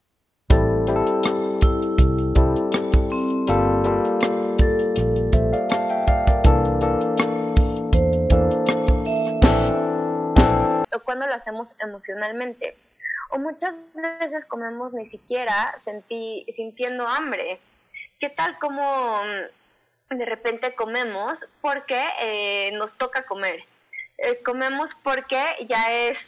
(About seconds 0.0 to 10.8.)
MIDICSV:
0, 0, Header, 1, 5, 480
1, 0, Start_track
1, 0, Tempo, 742574
1, 327, Time_signature, 4, 2, 24, 8
1, 7011, End_track
2, 0, Start_track
2, 0, Title_t, "Vibraphone"
2, 0, Program_c, 0, 11
2, 337, Note_on_c, 0, 69, 56
2, 951, Note_off_c, 0, 69, 0
2, 1051, Note_on_c, 0, 64, 57
2, 1668, Note_off_c, 0, 64, 0
2, 2015, Note_on_c, 0, 60, 62
2, 2466, Note_off_c, 0, 60, 0
2, 2983, Note_on_c, 0, 69, 64
2, 3594, Note_off_c, 0, 69, 0
2, 5133, Note_on_c, 0, 72, 76
2, 5749, Note_off_c, 0, 72, 0
2, 5858, Note_on_c, 0, 76, 64
2, 6307, Note_off_c, 0, 76, 0
2, 7011, End_track
3, 0, Start_track
3, 0, Title_t, "Tine electric piano"
3, 0, Program_c, 1, 4
3, 322, Note_on_c, 1, 55, 78
3, 326, Note_on_c, 1, 60, 73
3, 329, Note_on_c, 1, 64, 72
3, 333, Note_on_c, 1, 69, 80
3, 431, Control_c, 1, 64, 127
3, 531, Note_off_c, 1, 55, 0
3, 532, Note_off_c, 1, 60, 0
3, 534, Note_off_c, 1, 64, 0
3, 536, Note_off_c, 1, 69, 0
3, 568, Note_on_c, 1, 55, 62
3, 568, Note_on_c, 1, 60, 69
3, 576, Note_on_c, 1, 64, 63
3, 578, Note_on_c, 1, 67, 66
3, 618, Note_off_c, 1, 67, 0
3, 619, Note_on_c, 1, 69, 82
3, 1387, Note_off_c, 1, 55, 0
3, 1387, Note_off_c, 1, 60, 0
3, 1391, Note_off_c, 1, 64, 0
3, 1412, Note_off_c, 1, 69, 0
3, 1521, Note_on_c, 1, 55, 66
3, 1528, Note_on_c, 1, 60, 59
3, 1532, Note_on_c, 1, 64, 58
3, 1532, Note_on_c, 1, 69, 71
3, 2142, Note_off_c, 1, 55, 0
3, 2145, Note_off_c, 1, 60, 0
3, 2147, Note_off_c, 1, 64, 0
3, 2148, Note_off_c, 1, 69, 0
3, 2247, Note_on_c, 1, 55, 84
3, 2255, Control_c, 1, 64, 0
3, 2256, Note_on_c, 1, 58, 72
3, 2257, Note_on_c, 1, 65, 73
3, 2260, Note_on_c, 1, 69, 95
3, 2384, Control_c, 1, 64, 127
3, 2453, Note_off_c, 1, 55, 0
3, 2458, Note_off_c, 1, 58, 0
3, 2458, Note_off_c, 1, 65, 0
3, 2460, Note_off_c, 1, 69, 0
3, 2487, Note_on_c, 1, 55, 75
3, 2490, Note_on_c, 1, 58, 58
3, 2496, Note_on_c, 1, 65, 59
3, 2502, Note_on_c, 1, 69, 71
3, 3307, Note_off_c, 1, 55, 0
3, 3308, Note_off_c, 1, 58, 0
3, 3311, Note_off_c, 1, 65, 0
3, 3314, Note_off_c, 1, 69, 0
3, 3448, Note_on_c, 1, 76, 51
3, 3451, Note_on_c, 1, 72, 42
3, 3571, Note_off_c, 1, 76, 0
3, 3572, Note_off_c, 1, 72, 0
3, 3573, Note_on_c, 1, 77, 62
3, 3578, Note_on_c, 1, 74, 54
3, 3680, Note_off_c, 1, 77, 0
3, 3682, Note_off_c, 1, 74, 0
3, 3686, Note_on_c, 1, 81, 59
3, 3691, Note_on_c, 1, 77, 55
3, 3810, Note_off_c, 1, 81, 0
3, 3813, Note_off_c, 1, 77, 0
3, 3815, Note_on_c, 1, 79, 66
3, 3819, Note_on_c, 1, 76, 50
3, 3921, Note_off_c, 1, 79, 0
3, 3923, Note_off_c, 1, 76, 0
3, 3928, Note_on_c, 1, 77, 61
3, 3930, Note_on_c, 1, 74, 58
3, 4048, Note_off_c, 1, 74, 0
3, 4051, Note_off_c, 1, 77, 0
3, 4056, Note_on_c, 1, 74, 59
3, 4064, Note_on_c, 1, 70, 50
3, 4165, Note_on_c, 1, 52, 86
3, 4168, Note_on_c, 1, 58, 76
3, 4171, Note_on_c, 1, 62, 81
3, 4175, Control_c, 1, 64, 0
3, 4179, Note_on_c, 1, 69, 92
3, 4285, Note_off_c, 1, 74, 0
3, 4289, Note_off_c, 1, 70, 0
3, 4296, Control_c, 1, 64, 127
3, 4372, Note_off_c, 1, 52, 0
3, 4374, Note_off_c, 1, 58, 0
3, 4376, Note_off_c, 1, 62, 0
3, 4379, Note_off_c, 1, 69, 0
3, 4402, Note_on_c, 1, 52, 64
3, 4405, Note_on_c, 1, 58, 66
3, 4411, Note_on_c, 1, 62, 61
3, 4413, Note_on_c, 1, 69, 78
3, 5224, Note_off_c, 1, 52, 0
3, 5226, Note_off_c, 1, 58, 0
3, 5228, Note_off_c, 1, 62, 0
3, 5230, Note_off_c, 1, 69, 0
3, 5370, Note_on_c, 1, 52, 65
3, 5376, Note_on_c, 1, 58, 59
3, 5379, Note_on_c, 1, 62, 64
3, 5382, Note_on_c, 1, 69, 72
3, 5987, Note_off_c, 1, 52, 0
3, 5989, Note_off_c, 1, 58, 0
3, 5991, Note_off_c, 1, 62, 0
3, 5993, Note_off_c, 1, 69, 0
3, 6088, Note_on_c, 1, 52, 95
3, 6088, Note_on_c, 1, 60, 91
3, 6094, Note_on_c, 1, 62, 95
3, 6095, Control_c, 1, 64, 0
3, 6099, Note_on_c, 1, 69, 95
3, 6214, Control_c, 1, 64, 127
3, 6254, Note_off_c, 1, 52, 0
3, 6254, Note_off_c, 1, 60, 0
3, 6258, Note_off_c, 1, 62, 0
3, 6261, Note_off_c, 1, 69, 0
3, 6694, Note_on_c, 1, 52, 82
3, 6700, Note_on_c, 1, 60, 88
3, 6700, Note_on_c, 1, 62, 82
3, 6707, Note_on_c, 1, 69, 89
3, 6855, Note_off_c, 1, 52, 0
3, 6859, Note_off_c, 1, 60, 0
3, 6859, Note_off_c, 1, 62, 0
3, 6863, Note_off_c, 1, 69, 0
3, 7011, End_track
4, 0, Start_track
4, 0, Title_t, "Fingered electric bass"
4, 0, Program_c, 2, 33
4, 328, Note_on_c, 2, 33, 84
4, 649, Note_off_c, 2, 33, 0
4, 1286, Note_on_c, 2, 36, 88
4, 1495, Note_off_c, 2, 36, 0
4, 1528, Note_on_c, 2, 36, 71
4, 1640, Note_off_c, 2, 36, 0
4, 2254, Note_on_c, 2, 31, 76
4, 2573, Note_off_c, 2, 31, 0
4, 3215, Note_on_c, 2, 34, 84
4, 3421, Note_off_c, 2, 34, 0
4, 3451, Note_on_c, 2, 34, 77
4, 3562, Note_off_c, 2, 34, 0
4, 4170, Note_on_c, 2, 36, 86
4, 4490, Note_off_c, 2, 36, 0
4, 5126, Note_on_c, 2, 40, 87
4, 5336, Note_off_c, 2, 40, 0
4, 5372, Note_on_c, 2, 40, 82
4, 5483, Note_off_c, 2, 40, 0
4, 6096, Note_on_c, 2, 34, 84
4, 6259, Note_off_c, 2, 34, 0
4, 6703, Note_on_c, 2, 34, 86
4, 6860, Note_off_c, 2, 34, 0
4, 7011, End_track
5, 0, Start_track
5, 0, Title_t, "Drums"
5, 323, Note_on_c, 9, 42, 73
5, 326, Note_on_c, 9, 36, 112
5, 388, Note_off_c, 9, 42, 0
5, 390, Note_off_c, 9, 36, 0
5, 563, Note_on_c, 9, 42, 57
5, 628, Note_off_c, 9, 42, 0
5, 690, Note_on_c, 9, 42, 47
5, 754, Note_off_c, 9, 42, 0
5, 797, Note_on_c, 9, 42, 90
5, 811, Note_on_c, 9, 37, 100
5, 862, Note_off_c, 9, 42, 0
5, 876, Note_off_c, 9, 37, 0
5, 1042, Note_on_c, 9, 42, 78
5, 1050, Note_on_c, 9, 36, 88
5, 1106, Note_off_c, 9, 42, 0
5, 1114, Note_off_c, 9, 36, 0
5, 1179, Note_on_c, 9, 42, 37
5, 1243, Note_off_c, 9, 42, 0
5, 1283, Note_on_c, 9, 36, 81
5, 1285, Note_on_c, 9, 42, 88
5, 1347, Note_off_c, 9, 36, 0
5, 1350, Note_off_c, 9, 42, 0
5, 1412, Note_on_c, 9, 42, 34
5, 1476, Note_off_c, 9, 42, 0
5, 1520, Note_on_c, 9, 42, 69
5, 1525, Note_on_c, 9, 36, 76
5, 1585, Note_off_c, 9, 42, 0
5, 1590, Note_off_c, 9, 36, 0
5, 1656, Note_on_c, 9, 42, 38
5, 1721, Note_off_c, 9, 42, 0
5, 1758, Note_on_c, 9, 42, 76
5, 1773, Note_on_c, 9, 37, 100
5, 1823, Note_off_c, 9, 42, 0
5, 1837, Note_off_c, 9, 37, 0
5, 1889, Note_on_c, 9, 42, 33
5, 1898, Note_on_c, 9, 36, 88
5, 1953, Note_off_c, 9, 42, 0
5, 1963, Note_off_c, 9, 36, 0
5, 2004, Note_on_c, 9, 46, 41
5, 2068, Note_off_c, 9, 46, 0
5, 2134, Note_on_c, 9, 42, 37
5, 2198, Note_off_c, 9, 42, 0
5, 2244, Note_on_c, 9, 42, 71
5, 2309, Note_off_c, 9, 42, 0
5, 2484, Note_on_c, 9, 42, 58
5, 2548, Note_off_c, 9, 42, 0
5, 2617, Note_on_c, 9, 42, 45
5, 2682, Note_off_c, 9, 42, 0
5, 2719, Note_on_c, 9, 42, 86
5, 2733, Note_on_c, 9, 37, 104
5, 2783, Note_off_c, 9, 42, 0
5, 2797, Note_off_c, 9, 37, 0
5, 2963, Note_on_c, 9, 42, 74
5, 2969, Note_on_c, 9, 36, 89
5, 3028, Note_off_c, 9, 42, 0
5, 3034, Note_off_c, 9, 36, 0
5, 3098, Note_on_c, 9, 42, 42
5, 3163, Note_off_c, 9, 42, 0
5, 3204, Note_on_c, 9, 42, 77
5, 3219, Note_on_c, 9, 37, 31
5, 3269, Note_off_c, 9, 42, 0
5, 3284, Note_off_c, 9, 37, 0
5, 3336, Note_on_c, 9, 42, 34
5, 3401, Note_off_c, 9, 42, 0
5, 3443, Note_on_c, 9, 42, 67
5, 3446, Note_on_c, 9, 36, 75
5, 3507, Note_off_c, 9, 42, 0
5, 3510, Note_off_c, 9, 36, 0
5, 3578, Note_on_c, 9, 42, 39
5, 3642, Note_off_c, 9, 42, 0
5, 3681, Note_on_c, 9, 42, 69
5, 3696, Note_on_c, 9, 37, 101
5, 3746, Note_off_c, 9, 42, 0
5, 3760, Note_off_c, 9, 37, 0
5, 3810, Note_on_c, 9, 42, 32
5, 3875, Note_off_c, 9, 42, 0
5, 3924, Note_on_c, 9, 42, 52
5, 3928, Note_on_c, 9, 36, 70
5, 3989, Note_off_c, 9, 42, 0
5, 3993, Note_off_c, 9, 36, 0
5, 4053, Note_on_c, 9, 42, 37
5, 4055, Note_on_c, 9, 36, 79
5, 4061, Note_on_c, 9, 37, 31
5, 4117, Note_off_c, 9, 42, 0
5, 4120, Note_off_c, 9, 36, 0
5, 4126, Note_off_c, 9, 37, 0
5, 4164, Note_on_c, 9, 42, 73
5, 4167, Note_on_c, 9, 36, 102
5, 4228, Note_off_c, 9, 42, 0
5, 4231, Note_off_c, 9, 36, 0
5, 4299, Note_on_c, 9, 42, 31
5, 4363, Note_off_c, 9, 42, 0
5, 4402, Note_on_c, 9, 42, 61
5, 4467, Note_off_c, 9, 42, 0
5, 4531, Note_on_c, 9, 42, 48
5, 4596, Note_off_c, 9, 42, 0
5, 4638, Note_on_c, 9, 42, 81
5, 4651, Note_on_c, 9, 37, 117
5, 4702, Note_off_c, 9, 42, 0
5, 4716, Note_off_c, 9, 37, 0
5, 4887, Note_on_c, 9, 46, 51
5, 4892, Note_on_c, 9, 36, 92
5, 4952, Note_off_c, 9, 46, 0
5, 4957, Note_off_c, 9, 36, 0
5, 5019, Note_on_c, 9, 42, 42
5, 5084, Note_off_c, 9, 42, 0
5, 5125, Note_on_c, 9, 36, 75
5, 5125, Note_on_c, 9, 42, 83
5, 5189, Note_off_c, 9, 36, 0
5, 5190, Note_off_c, 9, 42, 0
5, 5255, Note_on_c, 9, 42, 35
5, 5319, Note_off_c, 9, 42, 0
5, 5364, Note_on_c, 9, 42, 71
5, 5367, Note_on_c, 9, 36, 75
5, 5429, Note_off_c, 9, 42, 0
5, 5432, Note_off_c, 9, 36, 0
5, 5502, Note_on_c, 9, 42, 43
5, 5566, Note_off_c, 9, 42, 0
5, 5600, Note_on_c, 9, 42, 73
5, 5615, Note_on_c, 9, 37, 100
5, 5665, Note_off_c, 9, 42, 0
5, 5680, Note_off_c, 9, 37, 0
5, 5732, Note_on_c, 9, 42, 32
5, 5742, Note_on_c, 9, 36, 78
5, 5796, Note_off_c, 9, 42, 0
5, 5807, Note_off_c, 9, 36, 0
5, 5849, Note_on_c, 9, 46, 43
5, 5914, Note_off_c, 9, 46, 0
5, 5981, Note_on_c, 9, 42, 38
5, 5990, Note_on_c, 9, 37, 30
5, 6046, Note_off_c, 9, 42, 0
5, 6055, Note_off_c, 9, 37, 0
5, 6090, Note_on_c, 9, 49, 74
5, 6091, Note_on_c, 9, 36, 95
5, 6099, Note_on_c, 9, 38, 94
5, 6154, Note_off_c, 9, 49, 0
5, 6156, Note_off_c, 9, 36, 0
5, 6164, Note_off_c, 9, 38, 0
5, 6700, Note_on_c, 9, 36, 88
5, 6709, Note_on_c, 9, 38, 89
5, 6764, Note_off_c, 9, 36, 0
5, 6773, Note_off_c, 9, 38, 0
5, 7011, End_track
0, 0, End_of_file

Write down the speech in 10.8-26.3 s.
o cuando lo hacemos emocionalmente o muchas veces comemos ni siquiera sentí, sintiendo hambre. ¿Qué tal como mm, de repente comemos porque eh, nos toca comer? Eh, comemos porque ya es